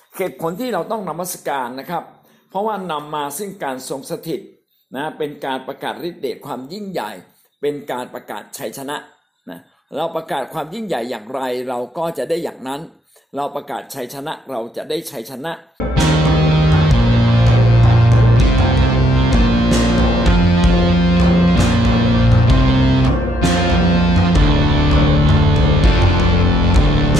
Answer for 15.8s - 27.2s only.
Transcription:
Already playing: G3 C4 A4
15.97 D#2 D#3 D#4, snare
16.25 floor tom
16.72 mid tom
16.91 A#1 A#2 A#3 F4 C5, kick, floor tom
17.47 floor tom
17.84 mid tom
18.12 floor tom
18.39 C2 C3 C4, kick
18.58 mid tom
18.77 floor tom
19.33 A#1 A#2 A#3, kick, floor tom
19.71 snare
19.98 floor tom
20.26 F2 F3 F4, kick, mid tom
20.64 kick, floor tom
21.20 floor tom
21.56 A#1 A#2 A#3, snare, mid tom
21.85 floor tom
22.32 mid tom
22.48 C2 C3 C4, kick, floor tom
23.05 floor tom
23.42 F2 F3 F4, snare
23.70 floor tom
24.16 mid tom
24.34 D1 D2 D3 D4 A4 D5, kick, floor tom
24.91 floor tom
25.29 mid tom
25.56 floor tom
25.83 F1 F2 F3, kick
26.02 mid tom
26.20 floor tom
26.74 D1 D2 D3, kick, floor tom
27.15 snare

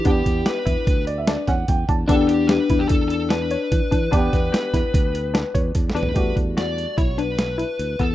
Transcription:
Already playing: E4
0.04 E2 B3 D4 G4, kick, closed hi-hat
0.26 E2, kick, closed hi-hat
0.46 G4 B4, snare, closed hi-hat
0.63 E2 D4 E4
0.67 kick, closed hi-hat
0.87 D2, kick, closed hi-hat
1.07 D5, closed hi-hat
1.18 E5
1.27 D4 D5, snare, closed hi-hat
1.47 E2 C#4 F#5, kick, snare, closed hi-hat
1.68 E2 G5, kick, closed hi-hat
1.89 E2 D4 A5, kick, closed hi-hat
2.08 E2 B3 D4 G4 A4, kick, closed hi-hat
2.28 G4, closed hi-hat
2.47 G4 B4, snare, closed hi-hat
2.70 E2 E4, kick, closed hi-hat
2.79 G4
2.89 E2 A4, kick, closed hi-hat
3.08 A4, closed hi-hat
3.29 D4 B4, snare, closed hi-hat
3.51 C#5, closed hi-hat
3.72 E3, kick, closed hi-hat
3.91 E3 D4, kick, closed hi-hat
4.11 E2 B3 D4 G4, kick, closed hi-hat
4.33 E2, kick, snare, closed hi-hat
4.52 G4, snare, closed hi-hat
4.74 E2 E4, kick, snare, closed hi-hat
4.94 D2, kick, closed hi-hat
5.15 closed hi-hat
5.34 D4, snare, closed hi-hat
5.55 E2 C#5, kick, closed hi-hat
5.75 E2, kick, closed hi-hat
5.90 snare
5.95 E2 D4 B4, closed hi-hat
6.03 floor tom
6.14 E2 G3 A3 D4 F#4 G4, kick, closed hi-hat
6.36 E2, kick, closed hi-hat
6.57 F#4 D5, snare, closed hi-hat
6.78 closed hi-hat
6.98 B1 E4 C#5, kick, closed hi-hat
7.18 D4 B4, closed hi-hat
7.39 snare, closed hi-hat
7.58 E4, closed hi-hat
7.79 D2, closed hi-hat
7.99 E2 B3 A4, kick, closed hi-hat

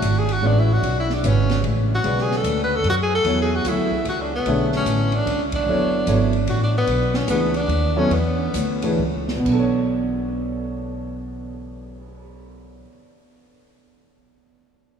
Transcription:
Already playing: A3 D4 F#4 G#4 C#5 E5
0.02 G#1, hi-hat pedal, ride
0.19 G#4
0.29 F#4, ride
0.42 A1 G#3 C#4 F#4 B4 D5
0.46 D4
0.59 E4
0.73 F#4
0.82 B1, ride
1.00 E4
1.10 snare
1.14 D4
1.23 G#1 C#3 G#3 F#4 B4 C#5, hi-hat pedal, ride
1.28 C#4
1.49 snare, ride
1.63 A1, ride
1.95 F#4
2.04 B1 C#3 G#3 F#4 B4 D5, ride
2.18 G#4, snare
2.31 snare
2.37 A4
2.44 D2, hi-hat pedal, ride
2.64 B4
2.76 A4
2.84 F#2, ride
2.90 F#4
3.03 G#4
3.15 A4
3.24 E2 F#3 B3 E4 A4 C#5, ride
3.42 G#4
3.56 F#4
3.65 D2 F#3 B3 E4 A4 E5, hi-hat pedal, ride
3.91 muted upright bass stroke, kick
4.04 C#2, ride
4.09 F#4
4.21 D4
4.35 B3
4.45 B1 D3 A3 G#4 C#5 E5, ride
4.72 snare
4.76 C#4
4.85 A1, hi-hat pedal, ride
5.12 D4, ride
5.26 C#2, ride
5.52 D4, kick, ride
5.67 F#1 F#3 B3 E4 A4 C#5
6.07 G#1 F#3 B3 E4 A4 C#5, hi-hat pedal, ride
6.33 ride
6.47 A1 F#4, ride
6.63 D4
6.78 B3
6.87 B1, ride
7.14 C#4, snare
7.28 C#2 E3 A3 B3 D4 G#4 B4, hi-hat pedal, ride
7.54 D4, ride
7.68 D#2, ride
7.96 F#3 B3 C#4 E4 A4 C#5
8.10 E2 B3, ride
8.54 D2, hi-hat pedal, ride
8.82 E3 A3 D4 G#4 B4, ride
8.98 C#2
9.28 snare
9.34 B2
9.40 B3
9.45 B1 D4, kick, crash
9.53 A4
9.59 C#5
9.76 cymbal swell

